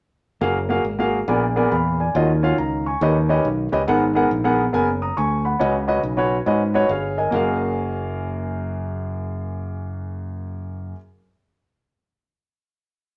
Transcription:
0.41 F#1 A#3 F#4 G#4 F5
0.69 A#3 F#4 G#4 F5
0.84 G#1
0.99 A#3 F#4 G#4 F5
1.28 A#1 A#2 B3 G#4 A#4 D5
1.56 B3 G#4 A#4 D5
1.72 E2 F5 B5
2.00 D5 G#5
2.15 D#2 D#3 C#4 F4 F#4 D#5
2.43 C#4 F4 F#4 F5
2.58 C#2 F5 A#5
2.86 G#5 C#6
3.01 D#2 D#3 C#4 G4 B4 D#5
3.29 C#4 G4 B4 D#5
3.45 B1
3.72 C#2 C#4 G4 B4 D#5
3.88 G#1 G#2 B3 G#4 A#4 F#5
4.15 B3 G#4 A#4 F#5
4.31 A#1
4.44 B3 G#4 A#4 F#5
4.73 F#1 B3 G#4 A#4 G#5
5.02 A#5 D#6
5.17 D2 G#5 C#6
5.45 F#5 B5
5.59 C#2 C#3 C#4 F#4 B4 D#5
5.88 C#4 F#4 B4 D#5
6.03 B1
6.17 C#4 F#4 B4 C#5
6.46 G#2 C#4 F#4 B4 D#5
6.74 C#4 F#4 B4 C#5 D#5
6.89 G1 G#4 C#5 F5
7.18 A#4 D#5 G#5
7.31 F#1 F#2 A#3 F#4 G#4
7.36 F5

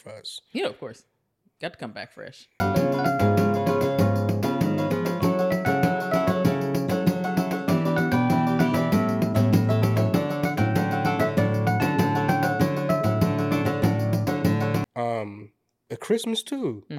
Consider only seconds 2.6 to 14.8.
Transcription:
Already playing: D3 B3 F#4 A4 F5
2.60 G4 B4 F#5
2.75 C#3 B3 F4 B4 C#5 F5, pandeiro
2.79 G#4
2.92 B4 C#5 F5, pandeiro
2.99 F#5
3.05 F5, muted cavaquinho stroke, pandeiro
3.19 G#2 B3 F4 G#4 B4 C#5 F5, pandeiro
3.37 G#2 C#3 F4 B4 C#5 F5, pandeiro
3.54 B4 C#5 F5, pandeiro
3.66 B3 F4 G#4 B4 C#5 F5, pandeiro
3.81 C#3 B4 C#5 F5, pandeiro
3.99 G#2 C#3 B3 F4 G#4 B4 C#5 F5, pandeiro
4.15 pandeiro
4.29 muted cavaquinho stroke, pandeiro
4.43 C#3 B3 F4 G#4 B4 C#5 F5, pandeiro
4.61 G#2 D#3, pandeiro
4.78 B4 C#5 F5, pandeiro
4.90 F3 B3 F4 G#4 B4 C#5 F5, pandeiro
5.05 B4 C#5 F5, pandeiro
5.21 F#3 C#4 E4 A4 C#5 F#5, pandeiro
5.39 A4 C#5 F#5, pandeiro
5.51 E5, muted cavaquinho stroke, pandeiro
5.65 C#3 C#4 E4 A4 C#5 F#5, pandeiro
5.83 C#3 F#3 E4 A4 C#5 F#5, pandeiro
6.00 A4 C#5 F#5, pandeiro
6.12 C#4 E4 A4 C#5 E5 F#5, pandeiro
6.16 E4 A4
6.27 F#3 A4 C#5 F#5, pandeiro
6.45 C#3 F#3 C#4 E4 A4 C#5 F#5, pandeiro
6.61 pandeiro
6.75 muted cavaquinho stroke, pandeiro
6.88 F#3 C#4 E4 A4 C#5 F#5, pandeiro
6.92 A4
7.06 C#3 F#3, pandeiro
7.24 A4 C#5 F#5, pandeiro
7.37 C#4 E4 A4 C#5 F#5, pandeiro
7.51 A4 C#5 F#5, pandeiro
7.68 E3 B3 D4 E4 G4 B4 D5, pandeiro
7.85 B3 D4 G4 B4 D5, pandeiro
7.96 B3 D4 G4 F#5, muted cavaquinho stroke, pandeiro
8.12 B2 G4 B4 D5 G5, pandeiro
8.30 B2 E3 E4 G4 B4 D5, pandeiro
8.47 G4 B4 D5, pandeiro
8.59 B3 D4 E4 G4 B4 D5 F#5, pandeiro
8.73 E3 G4 B4 D5 E5, pandeiro
8.92 A2 G3 B3 C#4 G4 A4 C#5 E5, pandeiro
9.09 pandeiro
9.22 muted cavaquinho stroke, pandeiro
9.34 A2 G3 B3 C#4 A4 C#5 E5, pandeiro
9.53 A2 E3, pandeiro
9.69 A4 C#5 E5, pandeiro
9.82 G4 A4 C#5 E5, pandeiro
9.96 F#3 C#4 E4 A4 C#5 E5, pandeiro
10.14 D3 D4 A4 C#5 D5 F#5, pandeiro
10.29 A4 C#5 F#5, pandeiro
10.42 F#5, muted cavaquinho stroke, pandeiro
10.57 A2 F#3 C#4 E4 A4 C#5 F#5 G5, pandeiro
10.75 A2 D3 D4 A4 C#5 F#5, pandeiro
10.91 A4 C#5 F#5, pandeiro
11.05 F#3 C#4 D4 E4 A4 C#5 F#5, pandeiro
11.20 D3 A4 C#5 E5 F#5, pandeiro
11.37 A2 D3 F#3 D4 E4 A4 C#5 D5 F#5, pandeiro
11.54 pandeiro
11.67 F#5, muted cavaquinho stroke, pandeiro
11.80 D3 F#3 C#4 E4 A4 C#5 F#5 A5, pandeiro
11.98 A2 D3, pandeiro
12.15 A4 C#5 F#5, pandeiro
12.28 F#3 C#4 D4 E4 A4 C#5 F#5 G5, pandeiro
12.43 A4 C#5 F#5, pandeiro
12.59 D3 F#3 C#4 D4 E4 A4 C#5 F#5, pandeiro
12.76 A4 C#5 F#5, pandeiro
12.89 E5, muted cavaquinho stroke, pandeiro
13.03 A2 F#3 C#4 E4 A4 C#5 F#5, pandeiro
13.21 A2 D3 D4 A4 C#5 F#5, pandeiro
13.38 A4 C#5 F#5, pandeiro
13.51 F#3 C#4 D4 E4 A4 C#5 D5 F#5, pandeiro
13.65 D3 A4 C#5 F#5, pandeiro
13.82 A2 D3 F#3 C#4 D4 E4 A4 C#5 F#5, pandeiro
13.99 pandeiro
14.13 muted cavaquinho stroke, pandeiro
14.27 D3 F#3 E4 A4 C#5 F#5, pandeiro
14.44 A2 D3, pandeiro
14.60 A4 C#5 F#5, pandeiro
14.74 F#3 C#4 D4 E4 A4 C#5 F#5, pandeiro

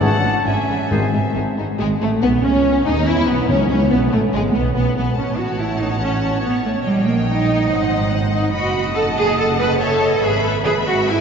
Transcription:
0.00 G#1 G#2 E3 G#3 C#4 E4 G#4 C#5 F#5 A5
0.23 G#1 G#2 G#3 C#4 E4
0.44 G#1 G#2 E3 G#3 C#4 E4 E5 G#5
0.68 G#1 G#2 G#3 C#4 E4
0.91 G#1 G#2 D#3 G#3 C4 D#4 G#4 C5
1.13 G#1 G#2 G#3 C4 D#4
1.35 G#1 G#2 G#3 C4 D#4
1.57 G#1 G#2 G#3 C4 D#4
1.79 G#1 G#3
2.00 A1 A3
2.22 B1 B3
2.43 C#2 C#4
2.85 D#2 D#4
3.06 E2 E4
3.27 B1 B3
3.49 C#2 B2 C#4
3.68 C#2 C#4
3.91 B1 B3
4.12 A1 A3
4.33 G#1 G#3
4.53 B1 B3
4.74 B1 B3
4.95 B1 B3
5.15 A1 C#4 C#5 F#5 A5
5.39 F#4
5.60 E4
5.81 D#4
6.01 C#4
6.22 C#4
6.44 B3
6.64 A3
6.83 A#1 G3 D#5 G5
7.07 A#3
7.28 D#4
7.70 G#1 C5 F#5
8.32 D#4
8.52 F#1 F#4 D#5 B5
8.72 F#5
8.95 A4 A5
9.17 G#4
9.38 A4 F#5
9.59 B4
9.79 A4 C#5 E5 A5
10.02 D#5
10.22 G#1 G#4 B4 E5 B5
10.44 A4
10.64 G#4 E5 B5
10.86 F#4
11.06 E4 E5 G#5

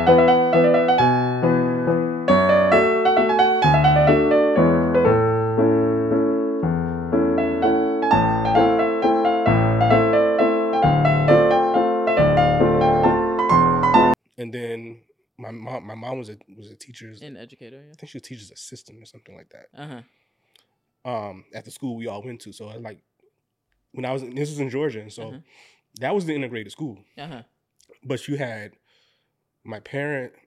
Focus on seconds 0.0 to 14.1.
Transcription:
0.07 E3 B3 B4 F#5
0.18 E5
0.28 F#5
0.53 E3 B3 B4 E5
0.64 D5
0.74 E5
0.88 F#5
0.98 B2 G#5
1.42 E3 B3 B4
1.87 E3 B3 B4
2.28 F#2 C#5
2.49 D5
2.72 A3 F#4 E5
3.05 F#5
3.17 A3 F#4 E5
3.29 G#5
3.39 F#5
3.62 D2 G#5
3.74 E5
3.84 F#5
3.96 D5
4.07 A3 D4 F#4 E5
4.31 D5
4.56 E2 G#3 B3 E4 C#5
4.95 B4
5.05 A2 A4
5.57 A3 C#4 E4
6.11 A3 C#4 E4
6.63 E2
7.12 A3 C#4 E4
7.38 E5
7.62 A3 C#4 E4 F#5
8.02 G#5
8.11 A1 A2 A5
8.45 G5
8.55 A3 C4 E4 F5
8.79 E5
9.02 A3 C4 E4 G5
9.25 F5
9.46 A1 A2 E5
9.81 F5
9.90 A3 C4 E4 E5
10.13 D5
10.39 A3 C4 E4 E5
10.73 G5
10.82 D1 D2 F5
11.05 E5
11.28 A3 C4 F4 D5
11.51 G5
11.74 A3 C4 F4 F5
12.07 E5
12.17 D1 D2 D5
12.37 F5
12.60 A3 C4 F4
12.81 G5
13.03 A3 C4 F4 A5
13.39 B5
13.49 E1 E2 C6
13.83 B5
13.94 G#3 B3 F4 A5

